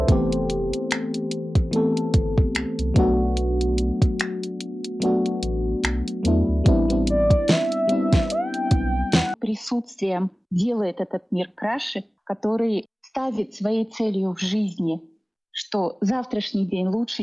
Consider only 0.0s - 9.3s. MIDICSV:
0, 0, Header, 1, 5, 480
1, 0, Start_track
1, 0, Tempo, 821918
1, 49, Time_signature, 4, 2, 24, 8
1, 5455, End_track
2, 0, Start_track
2, 0, Title_t, "Soft synth lead"
2, 0, Program_c, 0, 80
2, 4144, Note_on_c, 0, 74, 89
2, 4383, Note_on_c, 0, 76, 103
2, 4392, Note_off_c, 0, 74, 0
2, 4860, Note_on_c, 0, 79, 107
2, 4869, Note_off_c, 0, 76, 0
2, 5341, Note_on_c, 0, 78, 107
2, 5350, Note_off_c, 0, 79, 0
2, 5455, Note_off_c, 0, 78, 0
2, 5455, End_track
3, 0, Start_track
3, 0, Title_t, "FM electric piano"
3, 0, Program_c, 1, 5
3, 0, Control_c, 1, 64, 127
3, 0, Note_on_c, 1, 57, 70
3, 0, Note_on_c, 1, 62, 72
3, 0, Note_on_c, 1, 69, 53
3, 0, Note_on_c, 1, 71, 60
3, 0, Note_on_c, 1, 72, 62
3, 0, Note_on_c, 1, 76, 68
3, 42, Note_on_c, 1, 52, 85
3, 49, Note_off_c, 1, 57, 0
3, 49, Note_on_c, 1, 57, 73
3, 55, Control_c, 1, 64, 0
3, 55, Note_on_c, 1, 59, 75
3, 60, Note_off_c, 1, 62, 0
3, 60, Note_off_c, 1, 71, 0
3, 61, Note_off_c, 1, 76, 0
3, 63, Note_on_c, 1, 60, 76
3, 69, Note_on_c, 1, 67, 90
3, 165, Control_c, 1, 64, 127
3, 178, Note_off_c, 1, 72, 0
3, 180, Note_off_c, 1, 69, 0
3, 831, Note_off_c, 1, 52, 0
3, 834, Note_off_c, 1, 57, 0
3, 838, Note_off_c, 1, 59, 0
3, 841, Note_off_c, 1, 60, 0
3, 844, Note_off_c, 1, 67, 0
3, 1000, Note_on_c, 1, 52, 77
3, 1006, Note_on_c, 1, 57, 70
3, 1012, Note_on_c, 1, 59, 71
3, 1020, Note_on_c, 1, 60, 73
3, 1027, Note_on_c, 1, 69, 82
3, 1603, Note_off_c, 1, 52, 0
3, 1606, Note_off_c, 1, 57, 0
3, 1609, Note_off_c, 1, 59, 0
3, 1613, Note_off_c, 1, 60, 0
3, 1617, Note_off_c, 1, 69, 0
3, 1718, Note_on_c, 1, 54, 90
3, 1725, Note_on_c, 1, 57, 82
3, 1732, Note_on_c, 1, 59, 83
3, 1736, Control_c, 1, 64, 0
3, 1738, Note_on_c, 1, 62, 78
3, 1746, Note_on_c, 1, 66, 99
3, 1835, Control_c, 1, 64, 127
3, 2509, Note_off_c, 1, 54, 0
3, 2512, Note_off_c, 1, 57, 0
3, 2516, Note_off_c, 1, 59, 0
3, 2519, Note_off_c, 1, 62, 0
3, 2523, Note_off_c, 1, 66, 0
3, 2920, Note_on_c, 1, 54, 78
3, 2926, Note_on_c, 1, 57, 70
3, 2934, Note_on_c, 1, 59, 75
3, 2940, Note_on_c, 1, 62, 71
3, 2947, Note_on_c, 1, 66, 87
3, 3523, Note_off_c, 1, 54, 0
3, 3526, Note_off_c, 1, 57, 0
3, 3530, Note_off_c, 1, 59, 0
3, 3533, Note_off_c, 1, 62, 0
3, 3537, Note_off_c, 1, 66, 0
3, 3638, Note_on_c, 1, 54, 71
3, 3645, Note_on_c, 1, 57, 67
3, 3652, Note_on_c, 1, 59, 69
3, 3660, Note_on_c, 1, 62, 69
3, 3666, Note_on_c, 1, 64, 83
3, 3845, Note_off_c, 1, 54, 0
3, 3848, Note_off_c, 1, 57, 0
3, 3852, Note_off_c, 1, 59, 0
3, 3856, Note_off_c, 1, 62, 0
3, 3859, Note_off_c, 1, 64, 0
3, 3878, Note_on_c, 1, 55, 89
3, 3884, Note_on_c, 1, 59, 78
3, 3891, Note_on_c, 1, 60, 75
3, 3896, Control_c, 1, 64, 0
3, 3897, Note_on_c, 1, 62, 80
3, 3905, Note_on_c, 1, 64, 98
3, 3996, Note_off_c, 1, 55, 0
3, 3999, Note_off_c, 1, 59, 0
3, 4003, Note_off_c, 1, 60, 0
3, 4006, Note_off_c, 1, 62, 0
3, 4008, Control_c, 1, 64, 127
3, 4010, Note_off_c, 1, 64, 0
3, 4019, Note_on_c, 1, 55, 69
3, 4025, Note_on_c, 1, 59, 63
3, 4032, Note_on_c, 1, 60, 63
3, 4039, Note_on_c, 1, 62, 67
3, 4046, Note_on_c, 1, 64, 73
3, 4508, Note_off_c, 1, 55, 0
3, 4511, Note_off_c, 1, 59, 0
3, 4514, Note_off_c, 1, 60, 0
3, 4518, Note_off_c, 1, 62, 0
3, 4521, Note_off_c, 1, 64, 0
3, 4598, Note_on_c, 1, 55, 76
3, 4605, Note_on_c, 1, 59, 70
3, 4612, Note_on_c, 1, 60, 69
3, 4619, Note_on_c, 1, 62, 70
3, 4625, Note_on_c, 1, 64, 82
3, 5389, Note_off_c, 1, 55, 0
3, 5393, Note_off_c, 1, 59, 0
3, 5396, Note_off_c, 1, 60, 0
3, 5399, Note_off_c, 1, 62, 0
3, 5402, Note_off_c, 1, 64, 0
3, 5455, End_track
4, 0, Start_track
4, 0, Title_t, "Sub bass"
4, 0, Program_c, 2, 38
4, 49, Note_on_c, 2, 29, 98
4, 418, Note_off_c, 2, 29, 0
4, 1251, Note_on_c, 2, 31, 91
4, 1435, Note_off_c, 2, 31, 0
4, 1488, Note_on_c, 2, 36, 47
4, 1544, Note_off_c, 2, 36, 0
4, 1628, Note_on_c, 2, 36, 92
4, 1706, Note_off_c, 2, 36, 0
4, 1729, Note_on_c, 2, 35, 101
4, 2283, Note_off_c, 2, 35, 0
4, 3168, Note_on_c, 2, 33, 94
4, 3353, Note_off_c, 2, 33, 0
4, 3408, Note_on_c, 2, 35, 96
4, 3516, Note_off_c, 2, 35, 0
4, 3648, Note_on_c, 2, 40, 91
4, 3756, Note_off_c, 2, 40, 0
4, 3787, Note_on_c, 2, 38, 83
4, 3865, Note_off_c, 2, 38, 0
4, 3889, Note_on_c, 2, 33, 107
4, 4259, Note_off_c, 2, 33, 0
4, 5090, Note_on_c, 2, 35, 94
4, 5274, Note_off_c, 2, 35, 0
4, 5331, Note_on_c, 2, 40, 51
4, 5386, Note_off_c, 2, 40, 0
4, 5455, End_track
5, 0, Start_track
5, 0, Title_t, "Drums"
5, 49, Note_on_c, 9, 36, 112
5, 49, Note_on_c, 9, 42, 68
5, 108, Note_off_c, 9, 36, 0
5, 108, Note_off_c, 9, 42, 0
5, 189, Note_on_c, 9, 42, 52
5, 248, Note_off_c, 9, 42, 0
5, 290, Note_on_c, 9, 42, 70
5, 348, Note_off_c, 9, 42, 0
5, 428, Note_on_c, 9, 42, 57
5, 487, Note_off_c, 9, 42, 0
5, 530, Note_on_c, 9, 42, 60
5, 537, Note_on_c, 9, 26, 110
5, 588, Note_off_c, 9, 42, 0
5, 595, Note_off_c, 9, 26, 0
5, 668, Note_on_c, 9, 42, 50
5, 726, Note_off_c, 9, 42, 0
5, 767, Note_on_c, 9, 42, 68
5, 826, Note_off_c, 9, 42, 0
5, 907, Note_on_c, 9, 36, 87
5, 907, Note_on_c, 9, 42, 59
5, 965, Note_off_c, 9, 36, 0
5, 966, Note_off_c, 9, 42, 0
5, 1010, Note_on_c, 9, 42, 63
5, 1069, Note_off_c, 9, 42, 0
5, 1151, Note_on_c, 9, 42, 47
5, 1209, Note_off_c, 9, 42, 0
5, 1249, Note_on_c, 9, 42, 71
5, 1250, Note_on_c, 9, 36, 90
5, 1307, Note_off_c, 9, 42, 0
5, 1308, Note_off_c, 9, 36, 0
5, 1388, Note_on_c, 9, 36, 89
5, 1446, Note_off_c, 9, 36, 0
5, 1489, Note_on_c, 9, 42, 55
5, 1495, Note_on_c, 9, 26, 113
5, 1547, Note_off_c, 9, 42, 0
5, 1554, Note_off_c, 9, 26, 0
5, 1628, Note_on_c, 9, 42, 50
5, 1687, Note_off_c, 9, 42, 0
5, 1728, Note_on_c, 9, 36, 100
5, 1728, Note_on_c, 9, 42, 62
5, 1786, Note_off_c, 9, 42, 0
5, 1787, Note_off_c, 9, 36, 0
5, 1968, Note_on_c, 9, 42, 69
5, 2026, Note_off_c, 9, 42, 0
5, 2108, Note_on_c, 9, 42, 51
5, 2167, Note_off_c, 9, 42, 0
5, 2208, Note_on_c, 9, 42, 65
5, 2266, Note_off_c, 9, 42, 0
5, 2346, Note_on_c, 9, 36, 99
5, 2347, Note_on_c, 9, 42, 58
5, 2404, Note_off_c, 9, 36, 0
5, 2406, Note_off_c, 9, 42, 0
5, 2450, Note_on_c, 9, 42, 64
5, 2458, Note_on_c, 9, 26, 108
5, 2509, Note_off_c, 9, 42, 0
5, 2516, Note_off_c, 9, 26, 0
5, 2590, Note_on_c, 9, 42, 46
5, 2648, Note_off_c, 9, 42, 0
5, 2689, Note_on_c, 9, 42, 66
5, 2748, Note_off_c, 9, 42, 0
5, 2829, Note_on_c, 9, 42, 58
5, 2887, Note_off_c, 9, 42, 0
5, 2930, Note_on_c, 9, 42, 65
5, 2988, Note_off_c, 9, 42, 0
5, 3070, Note_on_c, 9, 42, 44
5, 3128, Note_off_c, 9, 42, 0
5, 3168, Note_on_c, 9, 42, 71
5, 3227, Note_off_c, 9, 42, 0
5, 3408, Note_on_c, 9, 42, 55
5, 3414, Note_on_c, 9, 26, 112
5, 3466, Note_off_c, 9, 42, 0
5, 3473, Note_off_c, 9, 26, 0
5, 3549, Note_on_c, 9, 42, 49
5, 3607, Note_off_c, 9, 42, 0
5, 3650, Note_on_c, 9, 42, 62
5, 3708, Note_off_c, 9, 42, 0
5, 3888, Note_on_c, 9, 42, 73
5, 3889, Note_on_c, 9, 36, 116
5, 3947, Note_off_c, 9, 36, 0
5, 3947, Note_off_c, 9, 42, 0
5, 4029, Note_on_c, 9, 42, 53
5, 4088, Note_off_c, 9, 42, 0
5, 4130, Note_on_c, 9, 42, 71
5, 4188, Note_off_c, 9, 42, 0
5, 4266, Note_on_c, 9, 36, 98
5, 4268, Note_on_c, 9, 42, 58
5, 4324, Note_off_c, 9, 36, 0
5, 4326, Note_off_c, 9, 42, 0
5, 4368, Note_on_c, 9, 42, 57
5, 4376, Note_on_c, 9, 38, 110
5, 4427, Note_off_c, 9, 42, 0
5, 4434, Note_off_c, 9, 38, 0
5, 4508, Note_on_c, 9, 42, 47
5, 4566, Note_off_c, 9, 42, 0
5, 4609, Note_on_c, 9, 42, 66
5, 4668, Note_off_c, 9, 42, 0
5, 4746, Note_on_c, 9, 42, 58
5, 4747, Note_on_c, 9, 36, 96
5, 4752, Note_on_c, 9, 38, 66
5, 4805, Note_off_c, 9, 36, 0
5, 4805, Note_off_c, 9, 42, 0
5, 4811, Note_off_c, 9, 38, 0
5, 4849, Note_on_c, 9, 42, 67
5, 4907, Note_off_c, 9, 42, 0
5, 4988, Note_on_c, 9, 42, 44
5, 5047, Note_off_c, 9, 42, 0
5, 5088, Note_on_c, 9, 42, 65
5, 5089, Note_on_c, 9, 36, 87
5, 5146, Note_off_c, 9, 42, 0
5, 5148, Note_off_c, 9, 36, 0
5, 5328, Note_on_c, 9, 42, 59
5, 5335, Note_on_c, 9, 38, 116
5, 5387, Note_off_c, 9, 42, 0
5, 5393, Note_off_c, 9, 38, 0
5, 5455, End_track
0, 0, End_of_file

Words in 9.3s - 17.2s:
присутствием делает этот мир краше, который ставит своей целью в жизни, что завтрашний день лучше,